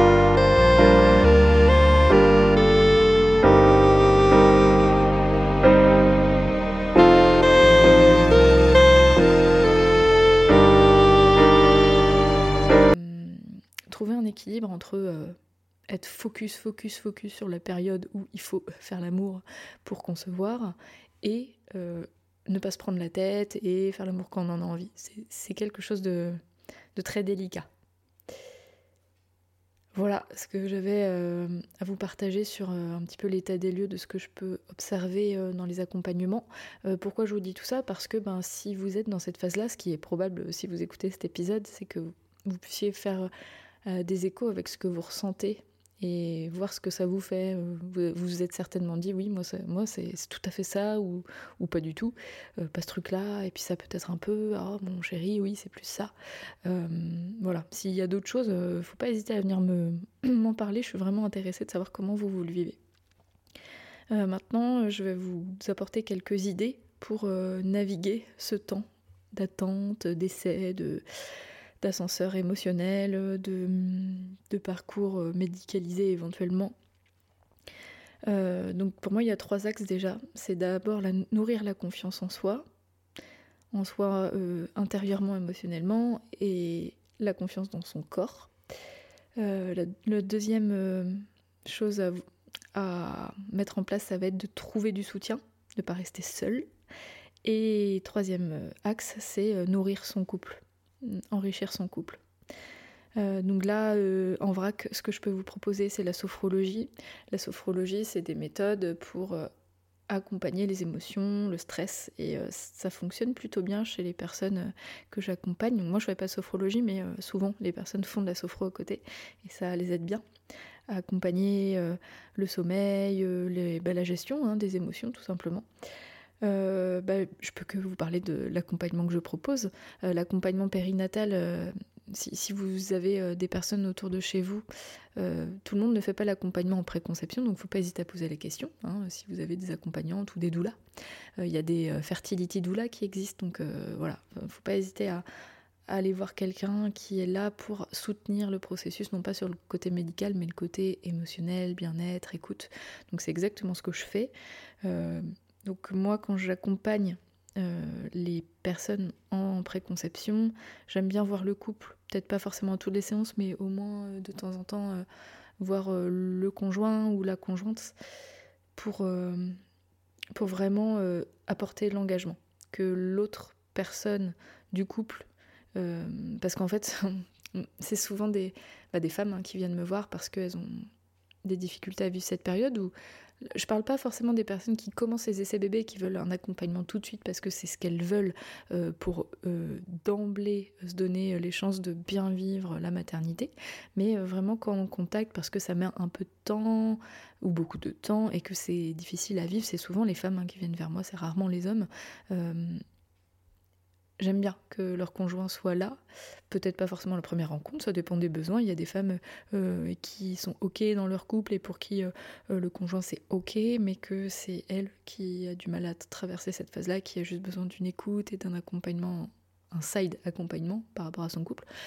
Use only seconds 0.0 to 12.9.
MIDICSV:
0, 0, Header, 1, 5, 480
1, 0, Start_track
1, 0, Key_signature, -2, "minor"
1, 0, Tempo, 882353
1, 1869, Time_signature, 4, 2, 24, 8
1, 7038, End_track
2, 0, Start_track
2, 0, Title_t, "Alto saxophone"
2, 0, Program_c, 0, 65
2, 0, Note_on_c, 0, 65, 70
2, 178, Note_off_c, 0, 65, 0
2, 201, Note_on_c, 0, 72, 85
2, 674, Note_on_c, 0, 70, 71
2, 682, Note_off_c, 0, 72, 0
2, 916, Note_on_c, 0, 72, 84
2, 924, Note_off_c, 0, 70, 0
2, 1153, Note_on_c, 0, 70, 68
2, 1161, Note_off_c, 0, 72, 0
2, 1391, Note_off_c, 0, 70, 0
2, 1395, Note_on_c, 0, 69, 80
2, 1871, Note_on_c, 0, 67, 72
2, 1879, Note_off_c, 0, 69, 0
2, 3310, Note_off_c, 0, 67, 0
2, 3798, Note_on_c, 0, 65, 80
2, 4017, Note_off_c, 0, 65, 0
2, 4039, Note_on_c, 0, 72, 94
2, 4492, Note_off_c, 0, 72, 0
2, 4519, Note_on_c, 0, 70, 74
2, 4737, Note_off_c, 0, 70, 0
2, 4758, Note_on_c, 0, 72, 84
2, 5002, Note_on_c, 0, 70, 72
2, 5010, Note_off_c, 0, 72, 0
2, 5243, Note_on_c, 0, 69, 87
2, 5251, Note_off_c, 0, 70, 0
2, 5721, Note_on_c, 0, 67, 78
2, 5729, Note_off_c, 0, 69, 0
2, 7038, Note_off_c, 0, 67, 0
2, 7038, End_track
3, 0, Start_track
3, 0, Title_t, "Grand piano"
3, 0, Program_c, 1, 0
3, 0, Note_on_c, 1, 43, 48
3, 0, Note_on_c, 1, 55, 54
3, 0, Note_on_c, 1, 62, 49
3, 0, Note_on_c, 1, 65, 46
3, 0, Note_on_c, 1, 70, 55
3, 65, Control_c, 1, 64, 127
3, 401, Note_off_c, 1, 55, 0
3, 402, Note_off_c, 1, 62, 0
3, 404, Note_off_c, 1, 65, 0
3, 405, Note_off_c, 1, 70, 0
3, 424, Note_on_c, 1, 55, 50
3, 426, Note_on_c, 1, 62, 49
3, 429, Note_on_c, 1, 65, 49
3, 432, Note_on_c, 1, 70, 63
3, 646, Note_off_c, 1, 43, 0
3, 1110, Note_off_c, 1, 55, 0
3, 1111, Note_off_c, 1, 62, 0
3, 1113, Note_off_c, 1, 65, 0
3, 1114, Note_off_c, 1, 70, 0
3, 1139, Note_on_c, 1, 55, 50
3, 1142, Note_on_c, 1, 62, 45
3, 1143, Note_on_c, 1, 65, 45
3, 1145, Note_on_c, 1, 67, 56
3, 1828, Note_off_c, 1, 55, 0
3, 1830, Note_off_c, 1, 62, 0
3, 1830, Note_off_c, 1, 65, 0
3, 1831, Note_off_c, 1, 67, 0
3, 1863, Note_on_c, 1, 55, 58
3, 1865, Note_on_c, 1, 60, 51
3, 1867, Note_on_c, 1, 43, 52
3, 1868, Note_on_c, 1, 63, 51
3, 1870, Note_on_c, 1, 70, 61
3, 1877, Control_c, 1, 64, 0
3, 1986, Control_c, 1, 64, 127
3, 2322, Note_off_c, 1, 55, 0
3, 2323, Note_off_c, 1, 60, 0
3, 2325, Note_off_c, 1, 63, 0
3, 2325, Note_off_c, 1, 70, 0
3, 2345, Note_on_c, 1, 55, 57
3, 2348, Note_on_c, 1, 60, 52
3, 2348, Note_on_c, 1, 63, 51
3, 2351, Note_on_c, 1, 70, 64
3, 2566, Note_off_c, 1, 43, 0
3, 3031, Note_off_c, 1, 55, 0
3, 3032, Note_off_c, 1, 60, 0
3, 3033, Note_off_c, 1, 63, 0
3, 3034, Note_off_c, 1, 70, 0
3, 3064, Note_on_c, 1, 55, 66
3, 3067, Note_on_c, 1, 60, 58
3, 3070, Note_on_c, 1, 63, 58
3, 3070, Note_on_c, 1, 72, 69
3, 3750, Note_off_c, 1, 55, 0
3, 3752, Note_off_c, 1, 60, 0
3, 3753, Note_off_c, 1, 63, 0
3, 3754, Note_off_c, 1, 72, 0
3, 3784, Note_on_c, 1, 53, 60
3, 3786, Note_on_c, 1, 60, 55
3, 3790, Note_on_c, 1, 63, 53
3, 3792, Note_on_c, 1, 69, 66
3, 3796, Control_c, 1, 64, 0
3, 3894, Control_c, 1, 64, 127
3, 4242, Note_off_c, 1, 53, 0
3, 4244, Note_off_c, 1, 60, 0
3, 4245, Note_off_c, 1, 63, 0
3, 4247, Note_off_c, 1, 69, 0
3, 4264, Note_on_c, 1, 53, 59
3, 4267, Note_on_c, 1, 60, 51
3, 4268, Note_on_c, 1, 63, 57
3, 4271, Note_on_c, 1, 72, 63
3, 4950, Note_off_c, 1, 53, 0
3, 4952, Note_off_c, 1, 60, 0
3, 4953, Note_off_c, 1, 63, 0
3, 4954, Note_off_c, 1, 72, 0
3, 4986, Note_on_c, 1, 53, 52
3, 4989, Note_on_c, 1, 60, 45
3, 4991, Note_on_c, 1, 63, 47
3, 4995, Note_on_c, 1, 72, 60
3, 5671, Note_off_c, 1, 53, 0
3, 5673, Note_off_c, 1, 60, 0
3, 5674, Note_off_c, 1, 63, 0
3, 5676, Note_off_c, 1, 72, 0
3, 5703, Note_on_c, 1, 55, 58
3, 5707, Note_on_c, 1, 62, 55
3, 5708, Note_on_c, 1, 63, 50
3, 5710, Note_on_c, 1, 43, 52
3, 5711, Note_on_c, 1, 70, 65
3, 5716, Control_c, 1, 64, 0
3, 5809, Control_c, 1, 64, 127
3, 6162, Note_off_c, 1, 55, 0
3, 6164, Note_off_c, 1, 62, 0
3, 6164, Note_off_c, 1, 63, 0
3, 6166, Note_off_c, 1, 70, 0
3, 6181, Note_on_c, 1, 55, 55
3, 6185, Note_on_c, 1, 62, 55
3, 6187, Note_on_c, 1, 63, 52
3, 6188, Note_on_c, 1, 70, 61
3, 6407, Note_off_c, 1, 43, 0
3, 6869, Note_off_c, 1, 55, 0
3, 6871, Note_off_c, 1, 62, 0
3, 6872, Note_off_c, 1, 63, 0
3, 6873, Note_off_c, 1, 70, 0
3, 6904, Note_on_c, 1, 55, 58
3, 6907, Note_on_c, 1, 62, 61
3, 6908, Note_on_c, 1, 72, 55
3, 6909, Note_on_c, 1, 63, 54
3, 6911, Note_on_c, 1, 70, 69
3, 7020, Note_off_c, 1, 72, 0
3, 7038, Note_off_c, 1, 55, 0
3, 7038, Note_off_c, 1, 62, 0
3, 7038, Note_off_c, 1, 63, 0
3, 7038, Note_off_c, 1, 70, 0
3, 7038, End_track
4, 0, Start_track
4, 0, Title_t, "String section"
4, 0, Program_c, 2, 48
4, 0, Note_on_c, 2, 55, 57
4, 0, Note_on_c, 2, 58, 64
4, 0, Note_on_c, 2, 62, 49
4, 0, Note_on_c, 2, 65, 55
4, 0, Note_on_c, 2, 81, 54
4, 1850, Note_off_c, 2, 55, 0
4, 1850, Note_off_c, 2, 58, 0
4, 1850, Note_off_c, 2, 65, 0
4, 1850, Note_off_c, 2, 81, 0
4, 1852, Note_off_c, 2, 62, 0
4, 1868, Note_on_c, 2, 63, 67
4, 1869, Note_on_c, 2, 58, 58
4, 1869, Note_on_c, 2, 60, 51
4, 3770, Note_off_c, 2, 58, 0
4, 3793, Note_on_c, 2, 53, 61
4, 3793, Note_on_c, 2, 67, 59
4, 3793, Note_on_c, 2, 81, 70
4, 4741, Note_off_c, 2, 67, 0
4, 4749, Note_on_c, 2, 65, 54
4, 5686, Note_off_c, 2, 63, 0
4, 5687, Note_off_c, 2, 60, 0
4, 5692, Note_off_c, 2, 53, 0
4, 5692, Note_off_c, 2, 81, 0
4, 5699, Note_off_c, 2, 65, 0
4, 5708, Note_on_c, 2, 51, 60
4, 5709, Note_on_c, 2, 55, 54
4, 5709, Note_on_c, 2, 74, 69
4, 7038, Note_off_c, 2, 51, 0
4, 7038, Note_off_c, 2, 55, 0
4, 7038, Note_off_c, 2, 74, 0
4, 7038, End_track
5, 0, Start_track
5, 0, Title_t, "Sub bass"
5, 0, Program_c, 3, 38
5, 0, Note_on_c, 3, 31, 77
5, 287, Note_off_c, 3, 31, 0
5, 309, Note_on_c, 3, 34, 74
5, 647, Note_off_c, 3, 34, 0
5, 669, Note_on_c, 3, 38, 82
5, 1127, Note_off_c, 3, 38, 0
5, 1147, Note_on_c, 3, 31, 79
5, 1606, Note_off_c, 3, 31, 0
5, 1628, Note_on_c, 3, 29, 68
5, 1851, Note_off_c, 3, 29, 0
5, 1867, Note_on_c, 3, 31, 82
5, 3526, Note_off_c, 3, 31, 0
5, 3547, Note_on_c, 3, 27, 70
5, 3771, Note_off_c, 3, 27, 0
5, 3785, Note_on_c, 3, 29, 92
5, 4125, Note_off_c, 3, 29, 0
5, 4147, Note_on_c, 3, 33, 68
5, 4508, Note_on_c, 3, 36, 87
5, 4516, Note_off_c, 3, 33, 0
5, 4967, Note_off_c, 3, 36, 0
5, 4988, Note_on_c, 3, 29, 88
5, 5447, Note_off_c, 3, 29, 0
5, 5467, Note_on_c, 3, 29, 76
5, 5691, Note_off_c, 3, 29, 0
5, 5710, Note_on_c, 3, 31, 85
5, 7038, Note_off_c, 3, 31, 0
5, 7038, End_track
0, 0, End_of_file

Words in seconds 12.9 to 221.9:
trouver un équilibre entre être focus, focus, focus sur la période où il faut faire l'amour pour concevoir et ne pas se prendre la tête et faire l'amour quand on en a envie. C'est quelque chose de, très délicat. Voilà ce que j'avais euh, à vous partager sur euh, un petit peu l'état des lieux de ce que je peux observer euh, dans les accompagnements. pourquoi je vous dis tout ça? Parce que ben, si vous êtes dans cette phase-là, ce qui est probable si vous écoutez cet épisode, c'est que vous puissiez faire des échos avec ce que vous ressentez et voir ce que ça vous fait. Vous vous êtes certainement dit, oui, moi, moi c'est tout à fait ça, ou, ou pas du tout, euh, pas ce truc-là, et puis ça peut être un peu, oh mon chéri, oui, c'est plus ça. Euh, voilà, s'il y a d'autres choses, euh, faut pas hésiter à venir m'en parler, je suis vraiment intéressée de savoir comment vous, vous le vivez. maintenant, je vais vous apporter quelques idées pour naviguer ce temps d'attente, d'essai, de d'ascenseur émotionnel, de, parcours euh, médicalisé éventuellement. Euh, donc pour moi, il y a trois axes déjà. C'est d'abord nourrir la confiance en soi, en soi euh, intérieurement, émotionnellement, et la confiance dans son corps. la, deuxième chose à, à, mettre en place, ça va être de trouver du soutien, de ne pas rester seul. Et troisième axe, c'est nourrir son couple enrichir son couple. Euh, donc là, euh, en vrac, ce que je peux vous proposer, c'est la sophrologie. La sophrologie, c'est des méthodes pour euh, accompagner les émotions, le stress, et ça fonctionne plutôt bien chez les personnes que j'accompagne. Moi, je ne fais pas sophrologie, mais souvent, les personnes font de la sophro à côté, et ça les aide bien à accompagner le sommeil, bah, la gestion hein, des émotions, tout simplement. Euh, bah, je peux que vous parler de l'accompagnement que je propose. Euh, l'accompagnement périnatal, euh, si, vous avez des personnes autour de chez vous, tout le monde ne fait pas l'accompagnement en préconception, donc il ne faut pas hésiter à poser les questions. Hein, si vous avez des accompagnantes ou des doulas, il y a des fertility doulas qui existent, donc voilà, il ne faut pas hésiter à, aller voir quelqu'un qui est là pour soutenir le processus, non pas sur le côté médical, mais le côté émotionnel, bien-être, écoute. Donc c'est exactement ce que je fais. Donc moi, quand j'accompagne euh, les personnes en préconception, j'aime bien voir le couple, peut-être pas forcément à toutes les séances, mais au moins euh, de temps en temps euh, voir le conjoint ou la conjointe pour, pour vraiment apporter l'engagement. Que l'autre personne du couple, parce qu'en fait, c'est souvent des, bah, femmes hein, qui viennent me voir parce qu'elles ont des difficultés à vivre cette période où je parle pas forcément des personnes qui commencent les essais bébés qui veulent un accompagnement tout de suite parce que c'est ce qu'elles veulent euh, pour euh, d'emblée se donner les chances de bien vivre la maternité, mais euh, vraiment quand on contacte parce que ça met un peu de temps ou beaucoup de temps et que c'est difficile à vivre, c'est souvent les femmes hein, qui viennent vers moi, c'est rarement les hommes. J'aime bien que leur conjoint soit là. Peut-être pas forcément la première rencontre, ça dépend des besoins. Il y a des femmes euh, qui sont OK dans leur couple et pour qui euh, euh, le conjoint c'est OK, mais que c'est elle qui a du mal à traverser cette phase-là, qui a juste besoin d'une écoute et d'un accompagnement, un side accompagnement par rapport à son couple.